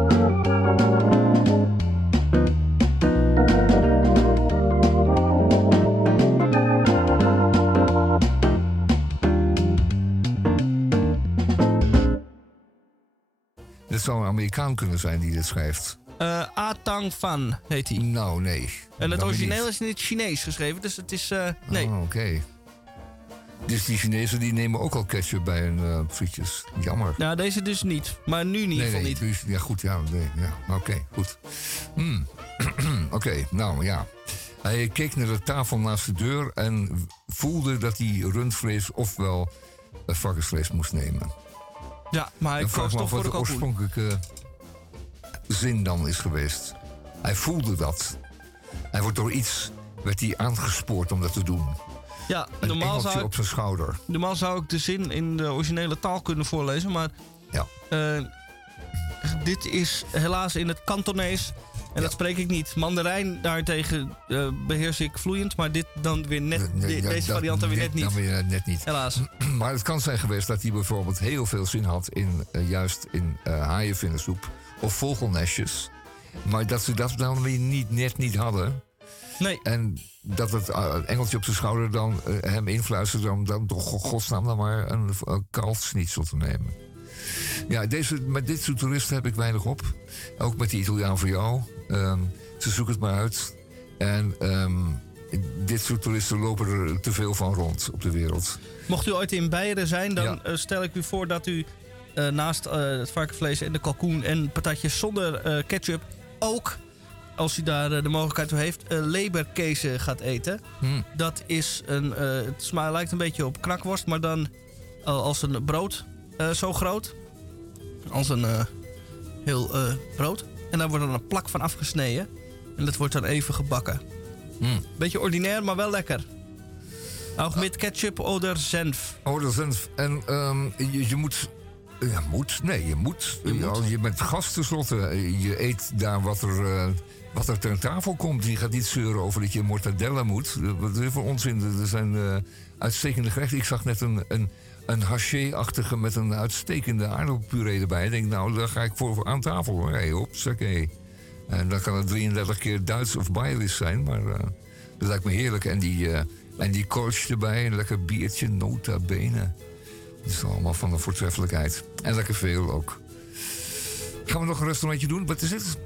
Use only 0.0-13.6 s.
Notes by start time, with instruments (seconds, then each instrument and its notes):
Already playing: tonewheel organ A#3 C#4 A#4
0.09 tonewheel organ F#2 A4, hollow-body jazz guitar E3 A#3 C#4 G4, snare, hi-hat pedal, ride
0.29 tonewheel organ G4
0.44 tonewheel organ G2 C#4 G4 A#4, ride
0.64 tonewheel organ G3 C#4 F#4
0.78 tonewheel organ A2, snare, hi-hat pedal, ride
1.00 tonewheel organ G#3 D4 F4, ride
1.11 tonewheel organ A#2, hollow-body jazz guitar G#3 C4 D4, ride
1.34 snare
1.46 tonewheel organ G#2, snare, hi-hat pedal, ride
1.79 tonewheel organ F2, ride
2.13 tonewheel organ D2, snare, hi-hat pedal, ride
2.33 hollow-body jazz guitar F3 B3 D#4, ride
2.47 tonewheel organ D#2, ride
2.80 tonewheel organ C#2, snare, hi-hat pedal, ride
3.01 tonewheel organ C#2, hollow-body jazz guitar F3 B3 D#4, ride
3.15 tonewheel organ B1
3.37 tonewheel organ A#3 B3 D#4
3.48 tonewheel organ G1, hollow-body jazz guitar F3 D#4, snare, hi-hat pedal, ride
3.69 tonewheel organ G3 A#3 D#4, snare, ride
3.83 tonewheel organ C2, hollow-body jazz guitar G3 A#3 D#4
4.03 tonewheel organ A#3 F4, snare
4.15 tonewheel organ A#1, hollow-body jazz guitar G3 A#3 D#4, snare, hi-hat pedal, ride
4.37 tonewheel organ D#4, ride
4.49 tonewheel organ D2 G3 A#3 D#4, ride
4.71 tonewheel organ A#3 F4
4.83 tonewheel organ D#2, snare, hi-hat pedal, ride
5.05 tonewheel organ C4 D#4 G4
5.16 tonewheel organ F2, ride
5.32 tonewheel organ D4
5.38 tonewheel organ G3 A3 D#4
5.51 tonewheel organ G2, snare, hi-hat pedal, ride
5.71 hollow-body jazz guitar F3 A3 D#4 G4, tonewheel organ G3 D#4, snare, ride
5.75 tonewheel organ A3
5.84 tonewheel organ A2
6.06 hollow-body jazz guitar F3 A3 D#4 G4, ride
6.19 tonewheel organ C3, snare, hi-hat pedal, ride
6.40 hollow-body jazz guitar G#3 C4 D4, tonewheel organ F4
6.52 tonewheel organ A#2 C4 D4 G#4, ride
6.85 tonewheel organ G#2 D4 F4 A#4, snare, hi-hat pedal, ride
6.97 tonewheel organ F2
7.07 tonewheel organ D2, ride
7.19 tonewheel organ G2, hollow-body jazz guitar G#3 C4 D4, ride
7.53 tonewheel organ F#2, snare, hi-hat pedal, ride
7.75 hollow-body jazz guitar G#3 C4 D4, ride
7.88 tonewheel organ F2, ride
8.21 tonewheel organ C2, snare, hi-hat pedal, ride
8.42 hollow-body jazz guitar F3 A3 D#4 G4, ride
8.56 tonewheel organ F2
8.89 tonewheel organ D2, snare, hi-hat pedal, ride
9.10 tonewheel organ D2, ride
9.22 tonewheel organ D#2, hollow-body jazz guitar D#3 G3 D4 F4, ride
9.56 tonewheel organ F2, hi-hat pedal, ride
9.78 kick, ride
9.90 tonewheel organ G2, ride
10.24 tonewheel organ B2, hi-hat pedal, ride
10.37 tonewheel organ G2
10.45 tonewheel organ F2, hollow-body jazz guitar D#3 A#3 D4
10.58 tonewheel organ C3, ride
10.92 tonewheel organ G2, hollow-body jazz guitar D#3 A#3 D4, hi-hat pedal, ride
11.03 tonewheel organ D#2
11.14 tonewheel organ C2
11.25 tonewheel organ F2
11.38 snare
11.49 snare
11.59 tonewheel organ A2, hollow-body jazz guitar F3 C4 D#4 A4, snare, hi-hat pedal
11.81 kick, crash
11.93 tonewheel organ A#1, hollow-body jazz guitar G#3 C4 D4, kick, snare, crash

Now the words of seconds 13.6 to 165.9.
Dit zou een Amerikaan kunnen zijn die dit schrijft. Uh, Atang Fan heet hij. Nou, nee. En het origineel is in het Chinees geschreven, dus het is. Uh, nee. Oh, oké. Okay. Dus die Chinezen die nemen ook al ketchup bij hun uh, frietjes. Jammer. Nou, deze dus niet. Maar nu in ieder geval nee, niet. Dus, ja, goed. Ja, nee, ja. oké, okay, goed. Hmm. oké, okay, nou ja. Hij keek naar de tafel naast de deur en voelde dat hij rundvlees ofwel varkensvlees moest nemen. Ja, maar hij koos toch voor de de oorspronkelijke zin dan is geweest. Hij voelde dat. Hij wordt door iets werd hij aangespoord om dat te doen. Ja, een normaal zou, ik, op zijn schouder. normaal zou ik de zin in de originele taal kunnen voorlezen, maar ja. Uh, dit is helaas in het Kantonees en ja. dat spreek ik niet. Mandarijn daartegen uh, beheers ik vloeiend, maar dit dan weer net, de, deze variant dan weer net niet. Dan weer net niet. Helaas. Maar het kan zijn geweest dat hij bijvoorbeeld heel veel zin had in uh, juist in uh, haaienvinnensoep of vogelnestjes. Maar dat ze dat dan weer niet, net niet hadden. Nee. En dat het engeltje op zijn schouder dan uh, hem influisterde om dan toch godsnaam dan maar een, een te nemen. Ja, deze, met dit soort toeristen heb ik weinig op. Ook met die Italiaan voor jou. Um, ze zoeken het maar uit. En um, dit soort toeristen lopen er te veel van rond op de wereld. Mocht u ooit in Beieren zijn, dan eh, stel ik u voor dat u eh, naast eh, het varkenvlees en de kalkoen en patatjes zonder ketchup ook, als u daar de mogelijkheid toe heeft, leberkezen gaat eten. Hmm. Dat is een, het smaakt lijkt een beetje op knakworst, maar dan als een brood zo groot. Als een heel brood. En daar wordt dan een plak van afgesneden. En dat wordt dan even gebakken. Mm. Beetje ordinair, maar wel lekker. Ook met ketchup oder senf. Oder senf. En ehm, je, je, moet... Ja, moet? Nee, je moet. Je, moet. je bent gast tenslotte. Je eet daar wat er, uh, wat er ter tafel komt. Je gaat niet zeuren over dat je mortadella moet. Wat is voor onzin? Er zijn uh, uitstekende gerechten. Ik zag net een, een, een haché-achtige met een uitstekende aardappelpuree erbij. Ik denk, nou, daar ga ik voor aan tafel. Hey, op, oké. En dan kan het 33 keer Duits of Bayerisch zijn, maar uh, dat lijkt me heerlijk. En die, uh, en die coach erbij, een lekker biertje, nota bene. Dat is allemaal van de voortreffelijkheid. En lekker veel ook. Gaan we nog een restaurantje doen? Wat is het?